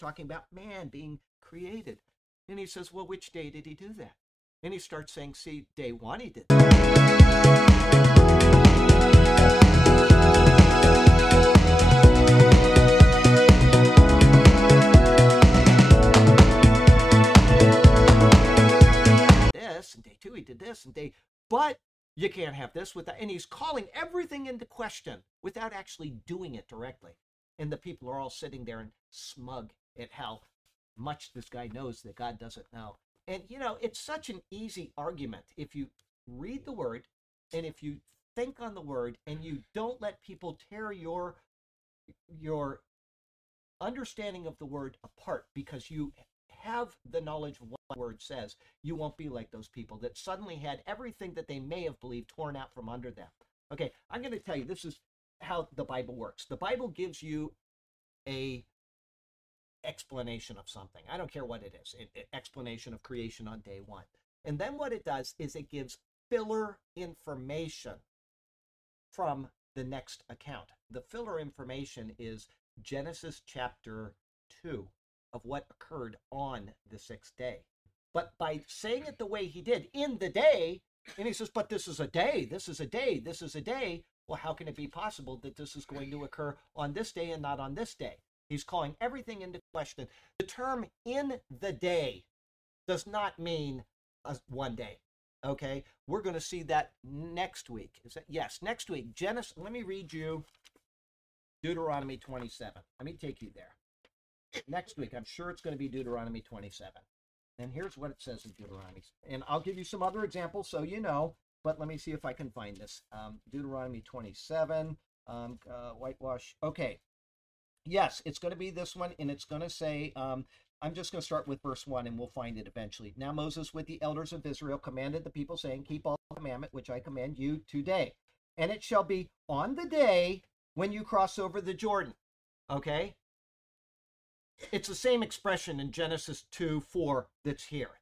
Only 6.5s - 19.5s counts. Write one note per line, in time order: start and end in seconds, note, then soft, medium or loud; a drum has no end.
6.50 6.65 C#3 medium
6.50 8.15 B4 medium
6.50 8.14 E5 medium
6.50 8.15 G#5 medium
6.50 8.14 C#6 medium
6.59 8.14 G#3 medium
6.59 8.14 C#4 medium
6.59 8.14 E4 medium
6.59 8.14 B4 medium
6.59 closed hi-hat soft
6.59 high tom medium
6.71 6.80 C#2 medium
6.71 kick loud
6.71 snare loud
6.71 closed hi-hat medium
6.84 closed hi-hat soft
6.96 7.04 C#3 loud
6.96 closed hi-hat medium
7.08 closed hi-hat soft
7.20 7.28 C#2 medium
7.20 kick loud
7.20 closed hi-hat medium
7.32 closed hi-hat soft
7.44 7.53 C#3 loud
7.44 closed hi-hat medium
7.56 closed hi-hat soft
7.68 7.77 C#2 medium
7.68 kick loud
7.68 snare loud
7.68 closed hi-hat medium
7.80 closed hi-hat soft
7.92 8.01 C#3 loud
7.92 closed hi-hat medium
8.04 closed hi-hat soft
8.04 high tom medium
8.16 8.34 E2 medium
8.16 8.50 F#3 medium
8.16 8.50 B3 medium
8.16 8.50 E4 medium
8.16 8.50 G#4 medium
8.16 15.87 B4 medium
8.16 13.93 F#5 medium
8.16 12.00 G#5 medium
8.16 12.00 E6 medium
8.16 kick loud
8.16 closed hi-hat medium
8.28 closed hi-hat soft
8.41 8.58 E1 medium
8.41 closed hi-hat medium
8.53 9.83 F#3 medium
8.53 9.83 B3 medium
8.53 9.83 E4 medium
8.53 9.83 G#4 medium
8.53 closed hi-hat soft
8.53 high tom medium
8.65 8.74 E2 medium
8.65 kick loud
8.65 snare loud
8.65 closed hi-hat medium
8.77 closed hi-hat soft
8.89 8.98 E1 loud
8.89 kick medium
8.89 closed hi-hat medium
9.01 closed hi-hat soft
9.13 9.22 E2 medium
9.13 kick loud
9.13 closed hi-hat medium
9.25 closed hi-hat soft
9.37 9.46 E1 medium
9.37 closed hi-hat medium
9.50 closed hi-hat soft
9.62 9.79 E2 medium
9.62 kick loud
9.62 snare loud
9.62 closed hi-hat medium
9.74 closed hi-hat soft
9.74 high tom medium
9.86 9.95 E1 medium
9.86 9.98 F#3 medium
9.86 9.98 B3 medium
9.86 9.98 E4 medium
9.86 9.98 G#4 loud
9.86 closed hi-hat medium
9.98 closed hi-hat soft
10.10 10.28 E2 medium
10.10 10.43 F#3 medium
10.10 10.43 B3 medium
10.10 10.43 E4 medium
10.10 10.43 G#4 medium
10.10 kick loud
10.10 closed hi-hat medium
10.22 closed hi-hat soft
10.34 10.52 E1 medium
10.34 closed hi-hat medium
10.46 12.01 F#3 medium
10.46 12.01 B3 medium
10.46 12.01 E4 medium
10.46 12.01 G#4 medium
10.46 closed hi-hat soft
10.46 high tom medium
10.58 10.67 E2 medium
10.58 kick loud
10.58 snare loud
10.58 closed hi-hat medium
10.71 closed hi-hat soft
10.83 10.91 E1 loud
10.83 closed hi-hat medium
10.95 closed hi-hat soft
11.07 11.16 E2 medium
11.07 kick loud
11.07 closed hi-hat medium
11.19 closed hi-hat soft
11.31 11.40 E1 medium
11.31 closed hi-hat medium
11.43 closed hi-hat soft
11.55 11.73 E2 medium
11.55 kick loud
11.55 snare loud
11.55 closed hi-hat medium
11.67 closed hi-hat soft
11.79 11.88 E1 medium
11.79 closed hi-hat medium
11.91 closed hi-hat soft
11.91 high tom medium
12.03 12.21 B1 medium
12.03 12.37 F#3 medium
12.03 12.37 B3 medium
12.03 12.37 D#4 medium
12.03 12.37 B4 medium
12.03 13.95 D#5 medium
12.03 13.95 D#6 medium
12.03 kick loud
12.03 closed hi-hat medium
12.15 closed hi-hat soft
12.27 12.45 B2 medium
12.27 closed hi-hat medium
12.40 13.70 F#3 medium
12.40 13.70 B3 medium
12.40 13.70 D#4 medium
12.40 13.70 B4 medium
12.40 closed hi-hat soft
12.40 high tom medium
12.52 12.61 B1 medium
12.52 kick loud
12.52 snare loud
12.52 closed hi-hat medium
12.64 closed hi-hat soft
12.76 12.85 B2 loud
12.76 kick medium
12.76 closed hi-hat loud
12.88 closed hi-hat soft
13.00 13.09 B1 medium
13.00 kick loud
13.00 closed hi-hat medium
13.12 closed hi-hat soft
13.24 13.33 B2 medium
13.24 closed hi-hat medium
13.37 closed hi-hat soft
13.49 13.66 B1 medium
13.49 kick loud
13.49 snare loud
13.49 closed hi-hat medium
13.61 closed hi-hat soft
13.61 high tom medium
13.73 13.82 B2 medium
13.73 13.85 F#3 medium
13.73 13.85 B3 medium
13.73 13.85 D#4 medium
13.73 13.85 B4 medium
13.73 closed hi-hat loud
13.85 closed hi-hat soft
13.97 14.15 C#2 loud
13.97 14.31 G#3 medium
13.97 14.31 C#4 medium
13.97 14.31 E4 medium
13.97 14.31 B4 medium
13.97 15.89 E5 medium
13.97 14.93 G#5 medium
13.97 14.93 C#6 medium
13.97 kick loud
13.97 closed hi-hat medium
14.09 closed hi-hat soft
14.21 14.39 C#3 medium
14.21 kick medium
14.21 closed hi-hat loud
14.33 14.92 G#3 medium
14.33 14.92 C#4 medium
14.33 14.92 E4 medium
14.33 14.92 B4 medium
14.33 closed hi-hat soft
14.33 high tom medium
14.45 14.54 C#2 medium
14.45 kick loud
14.45 snare loud
14.45 closed hi-hat medium
14.57 closed hi-hat soft
14.70 14.78 C#3 loud
14.70 closed hi-hat loud
14.82 closed hi-hat soft
14.94 15.03 B1 medium
14.94 15.66 B3 medium
14.94 15.66 E4 medium
14.94 15.66 F#4 medium
14.94 15.66 E5 loud
14.94 15.90 F#5 medium
14.94 15.90 E6 medium
14.94 kick loud
14.94 closed hi-hat medium
15.06 closed hi-hat soft
15.18 15.27 B2 medium
15.18 closed hi-hat loud
15.30 closed hi-hat soft
15.42 15.60 B1 medium
15.42 kick loud
15.42 snare loud
15.42 closed hi-hat medium
15.54 snare medium
15.54 closed hi-hat soft
15.66 15.75 B2 loud
15.66 snare medium
15.66 closed hi-hat loud
15.79 snare medium
15.79 closed hi-hat soft
15.79 high tom medium
15.91 16.08 A1 medium
15.91 16.24 B3 medium
15.91 16.24 E4 medium
15.91 16.24 A4 medium
15.91 19.51 B4 medium
15.91 16.24 C#5 medium
15.91 19.51 E5 medium
15.91 17.82 A5 medium
15.91 19.51 C#6 medium
15.91 kick loud
15.91 closed hi-hat medium
16.03 closed hi-hat soft
16.15 16.32 A2 medium
16.15 clap medium
16.15 closed hi-hat loud
16.27 17.57 B3 medium
16.27 17.57 E4 medium
16.27 17.57 A4 medium
16.27 17.57 C#5 medium
16.27 closed hi-hat soft
16.27 high tom medium
16.39 16.48 A1 medium
16.39 kick loud
16.39 snare loud
16.39 clap medium
16.39 closed hi-hat medium
16.51 closed hi-hat soft
16.63 16.72 A2 loud
16.63 kick medium
16.63 closed hi-hat medium
16.75 closed hi-hat soft
16.87 16.96 A1 medium
16.87 kick loud
16.87 closed hi-hat medium
16.99 closed hi-hat soft
17.12 17.20 A2 medium
17.12 closed hi-hat loud
17.24 closed hi-hat soft
17.36 17.53 A1 medium
17.36 kick loud
17.36 snare loud
17.36 clap medium
17.36 closed hi-hat medium
17.48 closed hi-hat soft
17.48 high tom medium
17.60 17.69 A2 medium
17.60 17.72 B3 medium
17.60 17.72 E4 medium
17.60 17.72 A4 medium
17.60 17.72 C#5 medium
17.60 closed hi-hat loud
17.72 closed hi-hat soft
17.84 18.02 A1 medium
17.84 18.18 B3 medium
17.84 18.18 E4 medium
17.84 18.18 A4 medium
17.84 18.18 C#5 medium
17.84 19.51 G#5 medium
17.84 kick loud
17.84 closed hi-hat medium
17.96 closed hi-hat soft
18.08 18.26 A2 medium
18.08 kick medium
18.08 clap medium
18.08 closed hi-hat medium
18.21 19.51 B3 medium
18.21 19.51 E4 medium
18.21 19.51 A4 medium
18.21 19.51 C#5 medium
18.21 closed hi-hat soft
18.33 18.41 A1 medium
18.33 kick loud
18.33 snare loud
18.33 clap loud
18.33 closed hi-hat medium
18.45 closed hi-hat soft
18.57 18.66 A2 loud
18.57 closed hi-hat medium
18.69 closed hi-hat soft
18.81 18.90 A1 medium
18.81 kick loud
18.81 closed hi-hat medium
18.93 closed hi-hat soft
19.05 19.14 A2 medium
19.05 closed hi-hat loud
19.18 closed hi-hat soft
19.29 19.47 A1 medium
19.29 kick loud
19.29 snare loud
19.29 clap loud
19.29 closed hi-hat medium
19.42 closed hi-hat soft